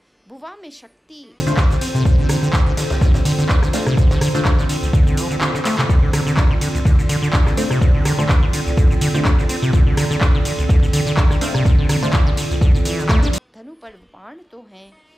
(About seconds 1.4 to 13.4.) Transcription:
Already playing: C4 F4 A4 C5
1.46 D3 A3 D4 F4 C5, ride, cabasa
1.57 D4, kick, snare, clap, ride, cabasa
1.70 D3, snare, cabasa
1.81 C4, open hi-hat, ride, cabasa
1.95 C3, cabasa
2.05 D3, kick, ride, cabasa
2.19 D3
2.29 D3, cross-stick, open hi-hat, ride, cabasa
2.43 D3, cabasa
2.53 D4, kick, snare, clap, ride, cabasa
2.67 D3
2.77 D3, snare, open hi-hat, ride, cabasa
2.90 D2, snare, ride, cabasa
3.01 D3, kick, snare, ride, cabasa
3.14 D3, snare, ride, cabasa
3.25 D3, open hi-hat, ride, cabasa
3.38 D3, ride, cabasa
3.49 D4, kick, snare, clap, ride, cabasa
3.63 D3, cross-stick, snare, cabasa
3.73 A3 C4 D4 F4 C5, snare, open hi-hat, ride, cabasa
3.87 C3, cross-stick, snare, cabasa
3.97 D3, kick, ride, cabasa
4.11 D3, snare, ride, cabasa
4.21 D3, cross-stick, snare, open hi-hat, ride, cabasa
4.35 D3 A3 D4 F4 C5, ride, cabasa
4.45 D4, kick, snare, clap, ride, cabasa
4.59 D3, snare, cabasa
4.69 D3, open hi-hat, ride, cabasa
4.83 D2, cabasa
4.93 D3, kick, ride, cabasa
5.07 D3, cabasa
5.17 F3, open hi-hat, ride, cabasa
5.30 D3, ride, cabasa
5.41 D3, snare, clap, ride, cabasa
5.54 D3, snare, cabasa
5.65 A3, clap, open hi-hat, ride, cabasa
5.79 C3, clap, cabasa
5.89 D3 D5, kick, ride, cabasa
6.03 D3
6.13 D3, cross-stick, open hi-hat, ride, cabasa
6.27 D3, cabasa
6.37 D4, kick, snare, clap, ride, cabasa
6.51 D3
6.61 D3, open hi-hat, ride, cabasa
6.75 D2, ride, cabasa
6.85 D3, kick, ride, cabasa
6.99 D3, cabasa
7.09 D3, open hi-hat, ride, cabasa
7.22 D3, ride, cabasa
7.33 D4, kick, snare, clap, ride, cabasa
7.46 D3, cross-stick, snare, cabasa
7.57 A3 C4 D4 F4 C5, open hi-hat, ride, cabasa
7.71 C3, cross-stick, cabasa
7.81 D3, kick, ride, cabasa
7.95 D3
8.05 D3, cross-stick, snare, open hi-hat, ride, cabasa
8.19 D3 A3 D4 F4 C5, cabasa
8.29 D4, kick, snare, clap, ride, cabasa
8.43 D3
8.53 D3, open hi-hat, ride, cabasa
8.67 D2, cabasa
8.77 D3, kick, ride, cabasa
8.91 D3, cabasa
9.01 D3, open hi-hat, ride, cabasa
9.15 D3 A3 D4 F4 C5, ride, cabasa
9.25 D4, kick, snare, clap, ride, cabasa
9.38 D3, snare, cabasa
9.49 C4, open hi-hat, ride, cabasa
9.62 C3, cabasa
9.73 D3, kick, ride, cabasa
9.87 D3
9.97 D3, cross-stick, open hi-hat, ride, cabasa
10.11 D3, cabasa
10.21 D4, kick, snare, clap, ride, cabasa
10.35 D3
10.45 D3, open hi-hat, ride, cabasa
10.59 D2, ride, cabasa
10.69 D3, kick, ride, cabasa
10.83 D3, cabasa
10.93 D3, open hi-hat, ride, cabasa
11.07 D3, ride, cabasa
11.17 D4, kick, snare, clap, ride, cabasa
11.30 D3, cross-stick, snare, cabasa
11.41 A3 C4 D4 F4 C5, open hi-hat, ride, cabasa
11.55 C3, cross-stick, cabasa
11.65 D3, kick, ride, cabasa
11.79 D3
11.89 D3, cross-stick, snare, open hi-hat, ride, cabasa
12.02 D3 A3 D4 F4 C5, cabasa
12.12 D4, kick, snare, clap, ride, cabasa
12.27 D3
12.37 D3, open hi-hat, ride, cabasa
12.51 D2, cabasa
12.61 D3, kick, ride, cabasa
12.75 D3, cabasa
12.85 E3, open hi-hat, ride, cabasa
12.99 D3, ride, cabasa
13.09 A3, kick, snare, clap, ride, cabasa
13.22 D4, snare, cabasa
13.33 F3, open hi-hat, ride, cabasa

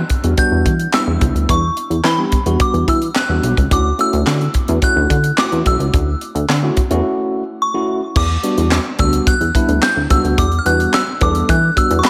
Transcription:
Already playing: F#6
0.10 kick, closed hi-hat
0.24 E2 G3 B3 D4 F#4, closed hi-hat
0.38 G3 B3 D4 F#4 G6, kick, closed hi-hat
0.52 E2
0.66 E3, kick, closed hi-hat
0.79 closed hi-hat
0.93 G3 B3 D4 E4 E6, snare, clap
1.07 E2
1.21 C#2, kick, closed hi-hat
1.35 D2, closed hi-hat
1.49 E2 C#6, kick, closed hi-hat
1.77 closed hi-hat
1.90 E2, closed hi-hat
2.04 E3 B5, snare, clap
2.18 G3 B3 D4 G4
2.32 kick, closed hi-hat
2.46 E2 G3 B3 D4 F#4, closed hi-hat
2.60 D6, kick, closed hi-hat
2.74 E2, closed hi-hat
2.88 E3 E6, kick, closed hi-hat
3.02 closed hi-hat
3.15 F#6, snare, clap
3.29 E2 G3 B3 D4 F#4
3.43 B1, closed hi-hat
3.57 C#2, kick, closed hi-hat
3.71 D2 A3 C#4 E4 F#4 D6, kick, closed hi-hat
3.99 A3 C#4 E4 F#4 E6, closed hi-hat
4.13 D2, closed hi-hat
4.27 D3, snare, clap
4.41 closed hi-hat
4.54 kick, closed hi-hat
4.68 E2 A3 C#4 E4 F#4, closed hi-hat
4.82 A3 C#4 E4 F#4 F#6, kick, closed hi-hat
4.96 D2
5.10 D3, kick, closed hi-hat
5.24 closed hi-hat
5.38 A3 C#4 E4 F#4 D6, snare, clap
5.52 E2, closed hi-hat
5.66 B1 E6, kick, closed hi-hat
5.79 C#2, closed hi-hat
5.94 D2, kick, closed hi-hat
6.21 closed hi-hat
6.35 D2, closed hi-hat
6.49 D3, snare, clap
6.63 A3 C#4 E4 F#4
6.77 kick, closed hi-hat
6.90 E2 A3 C#4 E4 F#4, closed hi-hat
7.62 C#6
7.74 A3 C#4 E4 F#4
8.16 E2 D6, kick, crash
8.43 G3 B3 D4 F#4, closed hi-hat
8.58 E2, closed hi-hat
8.71 snare, clap
8.99 D2 G3 B3 D4 F#4 E6, kick, closed hi-hat
9.13 closed hi-hat
9.27 F#6, kick, closed hi-hat
9.41 E2, closed hi-hat
9.55 G3 B3 D4 E4, kick, closed hi-hat
9.68 D2, closed hi-hat
9.82 G6, snare, clap
9.97 D2
10.10 C#2 G3 B3 D4 F#4 E6, kick, closed hi-hat
10.24 D2, closed hi-hat
10.38 E2 D6, kick, closed hi-hat
10.52 closed hi-hat
10.59 F6
10.65 E2 G3 B3 D4 F#4 F#6, closed hi-hat
10.80 closed hi-hat
10.94 E6, snare, clap
11.21 E2 G3 B3 D4 A4 D6, kick, closed hi-hat
11.35 closed hi-hat
11.49 E3 F#6, kick, closed hi-hat
11.76 G3 B3 D4 F#4 E6, kick, closed hi-hat
11.91 E2, closed hi-hat
11.99 C#6
12.04 B5, snare, clap

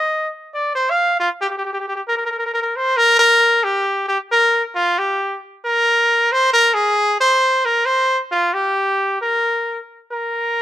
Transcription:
Already playing: D#5
0.54 D5
0.75 C5
0.90 F5
1.20 F4
1.42 G4
1.50 G4
1.57 G4
1.65 G4
1.73 G4
1.80 G4
1.88 G4
1.96 G4
2.08 A#4
2.17 A#4
2.25 A#4
2.31 A#4
2.39 A#4
2.46 A#4
2.54 A#4
2.63 A#4
2.76 C5
2.97 A#4
3.19 A#4
3.64 G4
4.08 G4
4.32 A#4
4.75 F4
4.99 G4
5.65 A#4
6.32 C5
6.53 A#4
6.74 G#4
7.20 C5
7.65 A#4
7.86 C5
8.31 F4
8.54 G4
9.22 A#4
10.12 A#4

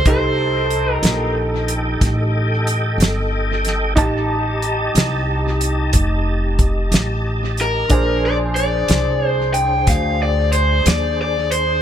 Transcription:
0.05 C2 D#4 G4 A4 C5 D#5 G5, kick, closed hi-hat
0.09 A4
0.70 closed hi-hat
0.94 A#4
1.03 A#1, snare, closed hi-hat
1.68 closed hi-hat
2.01 A1, kick, snare, closed hi-hat
2.67 closed hi-hat
2.98 G1, closed hi-hat
3.02 snare
3.65 snare, closed hi-hat
3.95 A1 D#4 G4 D#5 A5, kick, closed hi-hat
4.62 closed hi-hat
4.95 C2, snare, closed hi-hat
5.61 closed hi-hat
5.93 F1, kick, closed hi-hat
6.59 kick, closed hi-hat
6.92 A1, snare, closed hi-hat
7.57 A#4, closed hi-hat
7.88 A#1 D4 G#4 C5, kick, closed hi-hat
7.93 C5
8.26 D5
8.56 D5, closed hi-hat
8.88 C2, snare, closed hi-hat
9.28 C5
9.54 G5, closed hi-hat
9.87 D2 F5, kick, snare, closed hi-hat
10.23 D5
10.52 C5, closed hi-hat
10.86 D#2 D5, snare, closed hi-hat
11.21 D5
11.52 C5, closed hi-hat

